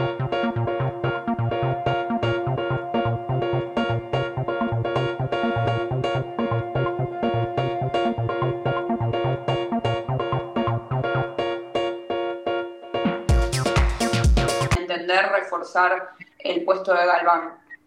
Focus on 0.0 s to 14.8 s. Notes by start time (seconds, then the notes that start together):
Already playing: F4 F5
0.19 C3
0.32 F4 A#4 C#5
0.43 A#3
0.56 A#2
0.67 F4 A#4 C#5, high woodblock
0.80 C3, high woodblock
1.04 C3 F4 A#4 C#5
1.15 high woodblock
1.27 A#3
1.39 A#2
1.51 F4 A#4 C#5
1.62 C3
1.86 C3 F4 A#4 C#5
2.10 A#3
2.23 A#2 F4 A#4 C#5
2.47 C3
2.58 F4 A#4 C#5, high woodblock
2.70 C3, high woodblock
2.94 A#3 F4 A#4 C#5
3.05 A#2, high woodblock
3.29 C3
3.42 F4 A#4 C#5
3.53 C3
3.77 A#3 F4 A#4 C#5
3.89 A#2
4.13 C3 F4 A#4 C#5
4.37 C3
4.48 F4 A#4 C#5, high woodblock
4.61 A#3, high woodblock
4.72 A#2
4.85 F4 A#4 C#5
4.96 C3 F4 A#4 C#5, high woodblock
5.19 C3
5.32 F4 A#4 C#5
5.43 A#3
5.56 A#2
5.67 A#2 F4 A#4 C#5 F5
5.91 C3
6.04 F4 A#4 C#5
6.15 C3
6.39 A#3 F4 A#4 C#5, high woodblock
6.51 A#2, high woodblock
6.75 C3 F4 A#4 C#5
6.86 high woodblock
6.99 C3
7.23 A#3 F4 A#4 C#5
7.34 A#2
7.57 C3 F4 A#4 C#5
7.81 C3
7.94 F4 A#4 C#5
8.05 A#3
8.18 A#2
8.29 F4 A#4 C#5, high woodblock
8.42 C3, high woodblock
8.65 C3 F4 A#4 C#5
8.77 high woodblock
8.89 A#3
9.00 A#2
9.13 F4 A#4 C#5
9.24 C3
9.48 C3 F4 A#4 C#5
9.72 A#3
9.85 A#2 F4 A#4 C#5
10.08 C3
10.19 F4 A#4 C#5, high woodblock
10.32 C3, high woodblock
10.56 A#3 F4 A#4 C#5
10.67 A#2, high woodblock
10.91 C3
11.04 F4 A#4 C#5
11.15 C3
11.38 F4 A#4 C#5
11.75 F4 A#4 C#5
12.10 F4 A#4 C#5
12.46 F4 A#4 C#5
12.94 F4 A#4 C#5
13.05 snare
13.29 A#2 F4 A#4 C#5, kick, closed hi-hat, tambourine, shaker
13.42 snare, closed hi-hat
13.52 C3, open hi-hat, tambourine, shaker
13.65 F4 A#4 C#5, snare, closed hi-hat, shaker
13.76 C3, kick, snare, clap, closed hi-hat, open hi-hat, shaker
13.89 closed hi-hat
14.00 A#3 F4 A#4 C#5, open hi-hat, tambourine, shaker
14.13 A#2, snare, closed hi-hat, shaker
14.24 kick, closed hi-hat, tambourine, shaker
14.37 C3 F4 A#4 C#5, snare, closed hi-hat
14.48 F4 A#4 C#5, open hi-hat, tambourine, shaker
14.61 C3, closed hi-hat, high woodblock, shaker
14.72 kick, snare, clap, closed hi-hat, tambourine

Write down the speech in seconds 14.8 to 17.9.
entender, reforzar el puesto de Galván?